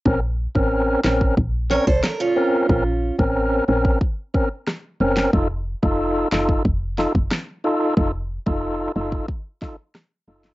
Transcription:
<<
  \new Staff \with { instrumentName = "Steel-string acoustic guitar" } { \time 4/4 \key bes \minor \tempo 4 = 91 r2 r8 <bes' des''>16 <a' c''>16 bes'16 <des' f'>8.~ | <des' f'>8. r2. r16 | r1 | r1 | }
  \new Staff \with { instrumentName = "Tonewheel organ" } { \time 4/4 \key bes \minor <c' des' bes'>16 r8 <c' des' bes'>8. <c' des' bes'>8 r8 <c' des' bes'>16 r8. <c' des' bes'>8 | <c' des' bes'>16 r8 <c' des' bes'>8. <c' des' bes'>8 r8 <c' des' bes'>16 r8. <c' des' bes'>8 | <ees' f' a'>16 r8 <ees' f' a'>8. <ees' f' a'>8 r8 <ees' f' a'>16 r8. <ees' f' a'>8 | <ees' f' a'>16 r8 <ees' f' a'>8. <ees' f' a'>8 r8 <ees' f' a'>16 r8. <ees' f' a'>8 | }
  \new Staff \with { instrumentName = "FM bass" } { \clef bass \time 4/4 \key bes \minor bes,,8. a,,8. bes,,8 bes,,8. c,16 r4 | bes,,8. a,,8. bes,,8 r4. ges,,8 | f,,8. f,,8. ges,,8 f,,8. ges,,16 r4 | f,,8. f,,8. ges,,8 r4. ges,,8 | }
  \new DrumStaff \with { instrumentName = "Drums" } \drummode { \time 4/4 bd8. bd16 r8 <hc sn>16 bd16 bd8 sn16 bd16 <hc ss sn>4 | bd8. bd16 r8. bd16 bd8 bd8 <ss sn>8. <hc sn>16 | bd8. bd16 r8 <hc sn>16 bd16 bd8 sn16 bd16 <hc ss sn>4 | bd8. bd16 r8. bd16 bd8 <bd sn>8 <ss sn>8. <hc sn>16 | }
>>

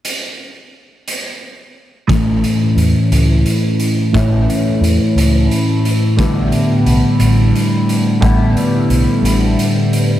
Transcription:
<<
  \new Staff \with { instrumentName = "Clean electric guitar" } { \clef bass \time 6/8 \key a \mixolydian \tempo 4. = 59 r2. | <a, e a cis' e'>2. | <a, e a cis' e'>2. | <a, d g b e'>2. |
<a, d g b e'>2. | }
  \new Staff \with { instrumentName = "Picked electric bass" } { \clef bass \time 6/8 \key a \mixolydian r2. | a,,8 r8 e,16 r16 cis,8 r4 | a,,8 r8 e,16 r16 cis,8 r4 | a,,8 r8 b,,16 r16 a,,8 r4 |
a,,8 r8 b,,16 r16 a,,8 r4 | }
  \new DrumStaff \with { instrumentName = "Drums" } \drummode { \time 6/8 hh4. hh4. | <hh bd>8 hh8 hh8 hh8 hh8 hh8 | <hh bd>8 hh8 hh8 hh8 hh8 hh8 | <hh bd>8 hh8 hh8 hh8 hh8 hh8 |
<hh bd>8 hh8 hh8 hh8 hh8 hh8 | }
>>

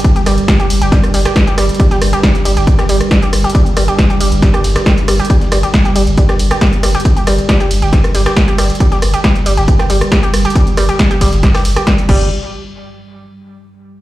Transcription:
<<
  \new Staff \with { instrumentName = "Synth arpeggio sound" } { \clef bass \time 4/4 \key c \minor \tempo 4 = 137 r16 g'16 g16 r16 g16 g'16 r16 g'16 g16 r16 g16 g'16 r16 g'16 g16 r16 | g16 g'16 r16 g'16 g16 r16 g16 g'16 r16 g'16 g16 r16 g16 g'16 r16 g'16 | g16 r16 g16 g'16 r16 g'16 g16 r16 g16 g'16 r16 g16 g16 r16 g16 g'16 | g16 r16 g16 g'16 r16 g'16 g16 r16 g16 g'16 r16 g'16 g16 r16 g16 g'16 |
r16 g'16 g16 r16 g16 g'16 r16 g'16 g16 r16 g16 g'16 r16 g'16 g16 r16 | g16 g'16 r16 g'16 g16 r16 g16 g'16 r16 g'16 g16 r16 g16 g'16 r16 g'16 | g16 r16 g16 g'16 r16 g'16 g16 r16 g16 g'16 r16 g'16 g16 r16 g8 | r1 | }
  \new Staff \with { instrumentName = "Ambient pad" } { \clef bass \time 4/4 \key c \minor <g, g>1~ | <g, g>1~ | <g, g>1~ | <g, g>1~ |
<g, g>1~ | <g, g>1~ | <g, g>1 | r1 | }
  \new Staff \with { instrumentName = "Sub bass" } { \clef bass \time 4/4 \key c \minor r16 g,,16 g,,16 r8 g,,16 g,,16 g,,16 r16 g,,16 g,,16 r8 g,,16 g,,16 r16 | r16 g,,16 g,,16 r8 g,,16 g,,16 g,,16 r16 g,,16 g,,16 r8 g,,16 g,,16 r16 | r16 g,,16 g,,16 r8 g,,16 g,,16 g,,16 r16 g,,16 g,,16 r8 g,,16 g,,16 r16 | r16 g,,16 g,,16 r8 g,,16 g,,16 g,,16 r16 g,,16 g,,16 r8 g,,16 g,,16 r16 |
r16 g,,16 g,,16 r8 g,,16 g,,16 g,,16 r16 g,,16 g,,16 r8 g,,16 g,,16 r16 | r16 g,,16 g,,16 r8 g,,16 g,,16 g,,16 r16 g,,16 g,,16 r8 g,,16 g,,16 r16 | r16 g,,16 g,,16 r8 g,,16 g,,16 g,,16 r16 g,,16 g,,16 r8 g,,16 g,,8 | r1 | }
  \new DrumStaff \with { instrumentName = "Drums" } \drummode { \time 4/4 <hh bd>16 hh16 <hh hho cymr ss>16 hh16 <hh bd sn>16 hh16 <hh hho cymr>16 hh16 <hh bd sn>16 <hh ss>16 <hho cymr>16 <hh ss sn>16 <hh bd sn>16 hh16 <hh hho cymr ss>16 hh32 hh32 | <hh bd>16 <hh sn>16 <hh hho cymr ss>16 hh16 <hh bd sn>16 <hh sn>16 <hh hho cymr>16 hh16 <hh bd>16 <hh ss sn>16 <hh hho cymr>16 <hh ss>16 <hh bd sn>16 hh16 <hh hho cymr ss>16 hh32 hh32 | <hh bd>16 hh16 <hh hho cymr ss>16 hh16 <hh bd sn>16 hh16 <hh hho cymr>16 hh16 <hh bd sn>16 <hh ss>16 <hho cymr>16 <hh ss sn>16 <hh bd sn>16 hh16 <hh hho cymr ss>16 hh32 hh32 | <hh bd>16 <hh sn>16 <hh hho cymr ss>16 hh16 <hh bd sn>16 <hh sn>16 <hh hho cymr>16 hh16 <hh bd>16 <hh ss sn>16 <hh hho cymr>16 <hh ss>16 <hh bd sn>16 hh16 <hh hho cymr ss>16 hh32 hh32 |
<hh bd>16 hh16 <hh hho cymr ss>16 hh16 <hh bd sn>16 hh16 <hh hho cymr>16 hh16 <hh bd sn>16 <hh ss>16 <hho cymr>16 <hh ss sn>16 <hh bd sn>16 hh16 <hh hho cymr ss>16 hh32 hh32 | <hh bd>16 <hh sn>16 <hh hho cymr ss>16 hh16 <hh bd sn>16 <hh sn>16 <hh hho cymr>16 hh16 <hh bd>16 <hh ss sn>16 <hh hho cymr>16 <hh ss>16 <hh bd sn>16 hh16 <hh hho cymr ss>16 hh32 hh32 | <hh bd>16 hh16 <hh hho cymr ss>16 hh16 <hh bd sn>16 hh16 <hh hho bd cymr sn>16 <hh sn>16 <hh bd sn>16 <hh hho ss sn>16 <hho cymr sn>16 <hh ss>16 <hh bd sn>16 hh16 <cymc bd>8 | r4 r4 r4 r4 | }
>>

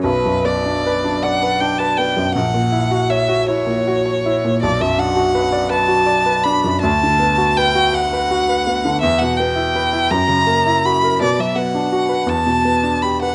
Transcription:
<<
  \new Staff \with { instrumentName = "Violin" } { \time 6/8 \key b \minor \tempo 4. = 54 b'8 d''4 fis''8 g''16 a''16 g''8 | fis''4 e''8 cis''4. | d''16 e''16 fis''4 a''4 b''8 | a''4 g''8 fis''4. |
e''16 fis''16 g''4 ais''4 b''8 | d''16 e''16 fis''4 a''4 b''16 fis''16 | }
  \new Staff \with { instrumentName = "Grand piano" } { \time 6/8 \key b \minor b,,16 fis,16 b16 d'16 b'16 d'16 d''16 b'16 d'16 b'16 b16 fis,16 | ais,,16 ais,16 e'16 fis'16 cis''16 fis'16 e'16 ais,16 fis'16 cis''16 e'16 ais,16 | b,,16 fis,16 d'16 fis'16 b'16 d''16 b'16 fis'16 d''16 b'16 d'16 fis,16 | d,16 d16 b16 fis'16 b'16 fis'16 fis''16 b'16 fis'16 b'16 b16 d16 |
e,16 b,16 b16 e'16 b'16 e'16 fis,16 cis16 ais16 e'16 fis'16 ais'16 | b,16 fis16 b16 d'16 fis'16 b'16 e,16 b,16 b16 d'16 g'16 b'16 | }
>>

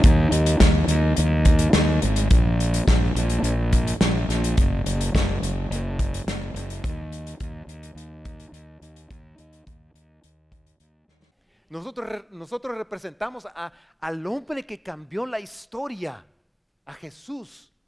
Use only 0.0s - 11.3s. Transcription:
<<
  \new Staff \with { instrumentName = "Fingered electric bass" } { \clef bass \time 4/4 \key bes \mixolydian \tempo 4 = 106 ees,8 ees,8 ees,8 ees,8 ees,4 ees,8 aes,,8 | bes,,4 bes,,8 bes,,8 bes,,4 bes,,8 bes,,8 | ges,,8 ges,,8 ges,,8 ges,,8 ges,,4 ges,,8 ges,,8 | ees,4 ees,8 ees,8 ees,4 ees,8 ees,8 |
ees,8 ees,8 ees,8 ees,8 ees,4 ees,8 ees,8 | }
  \new DrumStaff \with { instrumentName = "Drums" } \drummode { \time 4/4 <hh bd>8 hh16 hh16 <hh bd sn>8 hh8 hh8 <hh bd>16 hh16 <hh sn>8 hh16 hh16 | <hh bd>8 hh16 hh16 <hh bd sn>8 hh16 hh16 hh8 <hh bd>16 hh16 <hh sn>8 <hh sn>16 hh16 | <hh bd>8 hh16 hh16 <hh bd sn>8 hh8 hh8 <hh bd>16 hh16 <hh sn>8 hh16 hh16 | <hh bd>8 hh16 hh16 <hh bd>8 hh16 hh16 hh8 <hh bd>16 hh16 hh8 hh16 hh16 |
<hh bd>8 hh16 hh16 <hh bd>8 hh8 hh8 <hh bd>16 hh16 hh8 sn16 sn16 | }
>>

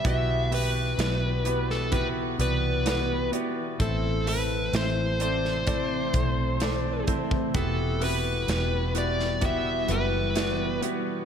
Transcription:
<<
  \new Staff \with { instrumentName = "Lead electric guitar" } { \time 4/4 \key e \minor \tempo 4 = 64 e''8 b'4~ b'16 a'16 b'8 b'4 r8 | a'8 b'8 c''8 c''2 r8 | a'8 b'4 d''8 e''8 b'4 r8 | }
  \new Staff \with { instrumentName = "Grand piano" } { \time 4/4 \key e \minor <b e' fis' g' b'>8 <b e' fis' g' b'>8 <b e' fis' g' d''>8 <b e' fis' g' b'>8 <b e' fis' g' b'>8 <b e' fis' g' d''>8 <b e' fis' g' b'>8 <b e' fis' g' d''>8 | <a c' e' a' c''>8 <a c' e' a' e''>8 <a c' e' a' c''>8 <a c' e' a' d''>8 <a c' e' a' d''>8 <a c' e' a' c''>8 <a c' e' a' d''>8 <a c' e' a' c''>8 | <b e' fis' g' b'>8 <b e' fis' g' b'>8 <b e' fis' g' b'>8 <b e' fis' g' b'>8 <b e' fis' g' b'>8 <b e' fis' g' b'>8 <b e' fis' g' d''>8 <b e' fis' g' b'>8 | }
  \new Staff \with { instrumentName = "Grand piano" } { \clef bass \time 4/4 \key e \minor b,4. r2 r8 | a,4. r2 r8 | e4. r2 r8 | }
  \new Staff \with { instrumentName = "Ambient pad" } { \time 4/4 \key e \minor << { fis''2 e'2~ | e'1 | <g fis''>1 | } \\ { <e b>1 | <a c' a'>1 | <b e'>1 | } >> }
  \new Staff \with { instrumentName = "Fingered electric bass" } { \clef bass \time 4/4 \key e \minor b,,4 b,,4. c,4 r8 | a,,4 a,,4. b,,4 r8 | e,,4 e,,4. fis,,4 r8 | }
  \new DrumStaff \with { instrumentName = "Drums" } \drummode { \time 4/4 <hho hhp bd>8 <hho hhp>8 <hho hhp sn>8 <hho hhp>16 sn16 <hho hhp bd>8 <hho hhp>8 <hho hhp sn>8 <hho hhp>8 | <hho hhp bd>8 <hho hhp>8 <hho hhp sn>8 <hho hhp>16 sn16 <hho hhp bd>8 <hho hhp bd>8 <hho hhp sn>8 <hho hhp bd>16 bd16 | <hho hhp bd>8 <hho hhp>8 <hho hhp sn>8 <hho hhp>16 sn16 <hho hhp bd>8 <hho hhp>8 <hho hhp sn>8 <hho hhp>8 | }
>>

